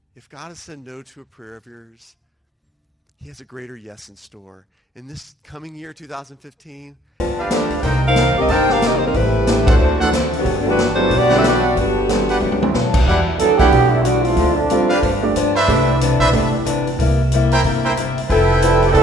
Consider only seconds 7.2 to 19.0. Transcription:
Already playing: D2 G3 B3 D4 F4
7.20 G2 F3 B3 D4
7.38 D4 G4 B4 F5
7.50 G2 F3 A3 B3 D4 G4 A4, snare, closed hi-hat
7.70 D2, open hi-hat
7.83 C2 C3 G3 A#3 D#4 A#4 C5 G5, kick, open hi-hat
8.07 D#4 A#4 C5 F5
8.16 C3 G3 A#3 D#4, snare, closed hi-hat
8.35 C#2 G4 A#4 D#5
8.39 C4
8.48 G1 C3 G3 A#3 D#4 A#4 C5 G5 A5, kick, open hi-hat
8.69 D4 G4 A#4 F5, snare
8.81 C3 G3 A#3 D#4, snare, closed hi-hat
8.85 C4 G4 A#4 D#5
8.95 A#3 D#4 G4 C5
9.04 G3 C4 D#4 A#4
9.14 A1 A2 G3 A3 C4 E4 G4 B4, kick, open hi-hat
9.47 A2 E3 G3 A3 C4 D4 E4 G4, snare, closed hi-hat
9.67 A3 D4 F#4 A4 C5 F#5, kick, ride
9.78 D2 D3 A3 C4 F#4
9.99 E3 A3 D4 F#4 A4 C5 F#5
10.13 D3 A3 C4 F#4, snare, closed hi-hat
10.33 open hi-hat
10.38 D3 F#3 B3 G4
10.44 G1 G2 F#3 B3 D4, kick, open hi-hat
10.59 F#3 B3 D4 A4
10.66 E3 G3 A3 D4 F#4 B4
10.76 G2 F#3 B3 D4, snare, closed hi-hat
10.93 F#3 A3 B3 D4 E4 F#4 C5
10.98 G4
11.09 B1 G2 F#3 B3 D4, kick, open hi-hat
11.15 B3 F#4 G4 D5
11.29 D3 G3 C4 D4 E4 G4 B4 F#5, snare
11.35 C4 F#4 A4 E5
11.43 G2 F#3 B3 D4, snare, closed hi-hat
11.47 F#4 G4 D5
11.75 G1 G2 F#3 B3 D4, kick, open hi-hat
11.80 D3 B3 F#4 G4
12.08 G2 F#3 G3 B3 C4 D4 F#4 A4, snare, closed hi-hat
12.29 D4 G4 B4 F#5, open hi-hat
12.40 D2 G2 F#3 B3 D4, high tom
12.52 high tom
12.62 D3 G3 C4 E4, high tom
12.74 G2 B2 F#3 B3 D4, snare
12.94 kick, crash
13.06 E2 E3 G3 D4 E4 F#4 G4 D5 F#5, kick
13.38 E3 F#3 G3 B3 D4 F#4 A4, closed hi-hat
13.57 D2 D3 E3 A3 B3 D4 E4 F#4 G4 D5 F#5, kick, open hi-hat
13.72 B1 E3 G3 D4 F#4, kick, open hi-hat
13.90 G3 B3 D4 E4
14.02 D3 E3 G3 B3 F#4, closed hi-hat
14.06 D4 F#4
14.23 A3 C4 D4 F4, open hi-hat
14.36 D2 D3 A3 C4 F4, kick, open hi-hat
14.54 F3 A3 C4 D4
14.70 D3 G3 A3 C4 F4 A4, closed hi-hat
14.89 D4 G4 B4 F5, open hi-hat
15.02 G1 G2 F3 B3 D4, kick, open hi-hat
15.23 A3 D4 G4 D5
15.35 G2 F3 B3 D4, closed hi-hat
15.54 D4 B4 C5 E5, open hi-hat
15.68 C2 C3 E3 A3 B3 D4 G4 B4, kick, open hi-hat
16.01 C3 E3 B3 D4, closed hi-hat
16.19 B1 D4 B4 C5 E5, open hi-hat
16.33 G1 C3 E3 A3 B3 D4 G4 D5, kick, open hi-hat
16.66 C3 E3 B3 D4, closed hi-hat
16.87 open hi-hat
16.99 C2 C3 G3 A#3 E4, kick, open hi-hat
17.32 C3 G3 A#3 E4, closed hi-hat
17.51 E4 A#4 C5 G5, open hi-hat
17.64 G1 C3 G3 A#3 E4, kick, open hi-hat
17.83 E4 A#4 C5 G5
17.97 C3 G3 A#3 E4, closed hi-hat
18.18 open hi-hat
18.28 F1 F3 B3 E4 A4 B4 G5, kick, open hi-hat
18.62 F3 G3 A3 B3 C4 E4 A4, closed hi-hat
18.82 E3 A3 C4 G4, open hi-hat
18.91 C2 G3 C4 E4 A4, kick, open hi-hat
18.97 F3 B3 E4 A4

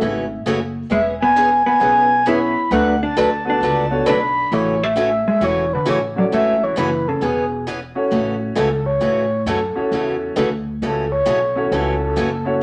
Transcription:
Already playing: A3 E5
0.01 G#1 C#3 E3 A3 C#4 F#4
0.46 F#1 C#3 E3 A3 C#4 F#4
0.90 E1 E3 G#3 B3 C#4 G#4 E5
1.21 B3 G#5
1.36 E3 B3 C#4 G#4
1.66 B3 G#5
1.80 B1 E3 B3 C#4 E4 G#4 B4
2.26 E3 B3 C#4 E4 G#4 C#5 B5
2.71 D2 D3 F#3 A3 D4 F#4 B4 F#5
3.03 D4 A5
3.17 D2 D3 F#3 A3 D4 F#4 B4
3.45 B3 D4 F#4 A4 B4 A5
3.50 D4
3.61 C#2 D3 F#3 A3 D4 F#4 B4
3.91 B3 D4 F#4 A4 C#5
4.06 B1 D3 F#3 A3 D4 F#4 B4 B5
4.52 A1 C#3 E3 A3 C#4 F#4 C#5
4.83 A3 E5
4.96 C#3 E3 A3 C#4 F#4
5.28 G#3 E5
5.41 E1 C#3 E3 A3 C#4 F#4 C#5
5.73 D3 B4
5.85 A1 C#3 E3 A3 C#4 F#4 C#5
6.16 F#3 C#4 E4 F#4 A4 C#5 D5
6.31 G#1 C#3 E3 A3 C#4 F#4 E5
6.63 E3 C#5
6.76 F#1 C#3 E3 A3 C#4 F#4 B4
7.08 C#3 A4
7.21 E1 B2 E3 B3 C#4 G#4
7.67 E3 B3 C#4 G#4
7.95 C#4 E4 F#4 A4 C#5
8.11 A1 C#3 E3 A3 C#4 F#4
8.55 C#2 C#3 E3 A3 C#4 F#4 A4
8.86 C#5
9.00 A2 C#3 E3 A3 C#4 F#4
9.46 F#2 C#3 E3 A3 C#4 F#4 A4
9.76 C#4 E4 F#4 A4 C#5, muted upright bass stroke
9.91 E2 C#3 E3 A3 C#4 F#4
10.36 D2 C#3 E3 A3 C#4 F#4
10.82 C#2 C#3 E3 A3 C#4 F#4 A4
11.12 C#5
11.26 B1 C#3 E3 A3 C#4 F#4
11.56 C#4 E4 F#4 A4 C#5
11.71 C#2 C#3 E3 A3 C#4 F#4 A4
12.03 A4
12.16 F#1 C#3 E3 A3 C#4 F#4
12.45 C#4 E4 F#4 A4 C#5

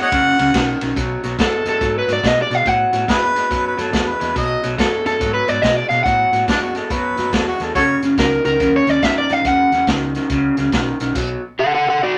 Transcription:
Already playing: B2 G#3
0.02 C#5 D#5 F#5
0.12 F#1 F#2 C#3, kick, snare, ride
0.39 C#2 F#2 C#3, snare, ride
0.54 B1 F#2 D#3, kick, snare, ride
0.81 B1 F#2 D#3, snare, ride
0.96 B1 B2 F#3, kick, snare, closed hi-hat
1.23 B1 B2 F#3, snare, closed hi-hat
1.39 F#2 B2 G#3 A4, kick, snare, closed hi-hat
1.65 F#2 B2 G#3 A4, snare, closed hi-hat
1.81 G#2 B2 F#3, kick, snare, closed hi-hat
1.99 B4
2.08 G#2 B2 F#3, snare, closed hi-hat
2.13 D5
2.23 B2 G#3 D#5, kick, snare, closed hi-hat
2.42 D5
2.50 B2 G#3, snare, closed hi-hat
2.55 F5
2.66 A2 B2 F#3 F#5, kick, snare, closed hi-hat
2.93 A2 B2 F#3, snare, closed hi-hat
3.08 F#2 B2 G#3 E4 G#4 B4, kick, snare, closed hi-hat
3.36 B2 G#3, snare, closed hi-hat
3.50 F#2 B2 F#3, kick, snare, closed hi-hat
3.67 B4
3.77 F#2 B2 F#3 A4, snare, closed hi-hat
3.92 E2 B2 G#3, kick, snare, closed hi-hat
4.08 B4
4.19 E2 B2 G#3, snare, closed hi-hat
4.35 B1 B2 F#3 D#5, kick, snare, closed hi-hat
4.63 B1 B2 F#3, snare, closed hi-hat
4.78 B2 G#3 A4, kick, snare, closed hi-hat
5.05 F#2 B2 G#3 A4, snare, closed hi-hat
5.20 G#2 B2 F#3, kick, snare, closed hi-hat
5.34 B4
5.48 G#2 B2 F#3 D5, snare, closed hi-hat
5.62 B2 G#3 D#5, kick, snare, closed hi-hat
5.76 D5
5.89 B2 G#3 F5, snare, closed hi-hat
6.04 A2 B2 F#3 F#5, kick, snare, closed hi-hat
6.32 A2 B2 F#3, snare, closed hi-hat
6.48 F#2 B2 G#3 D4, kick, snare, closed hi-hat
6.62 F#4
6.75 B2 G#3 A4, snare, closed hi-hat
6.90 F#2 B2 F#3 B4, kick, snare, closed hi-hat
7.17 F#2 B2 F#3, snare, closed hi-hat
7.33 E2 B2 G#3 A4, kick, snare, closed hi-hat
7.48 F#4
7.60 E2 B2 G#3 A4, snare, closed hi-hat
7.75 F#1 F#2 C#3 F#4 A4 C#5, kick, snare, closed hi-hat
8.02 F#1 F#2 C#3, snare, closed hi-hat
8.18 C#2 F#2 D#3 A#4, kick, snare, closed hi-hat
8.45 C#2 F#2 D#3 A#4, snare, closed hi-hat
8.60 D#2 F#2 C#3, kick, snare, closed hi-hat
8.76 C#5
8.87 D#2 C#3 D5, snare, closed hi-hat
9.02 F#2 D#3 E5, kick, snare, closed hi-hat
9.18 D5
9.29 F#2 D#3 F5, snare, closed hi-hat
9.45 E2 F#2 C#3 F#5, kick, snare, closed hi-hat
9.72 E2 F#2 C#3, snare, closed hi-hat
9.87 C#2 F#2 D#3, kick, snare, closed hi-hat
10.15 F#2 D#3, snare, closed hi-hat
10.30 C#2 F#2 C#3, kick, snare, closed hi-hat
10.57 C#2 F#2 C#3, snare, closed hi-hat
10.72 B1 F#2 D#3, kick, snare, closed hi-hat
11.00 B1 F#2 D#3, snare, closed hi-hat
11.15 B1 B2 F#3, kick, snare, closed hi-hat, crash
11.59 A4 F#5
11.74 A4 F#5
11.89 A4 F#5
12.03 F#4 D5

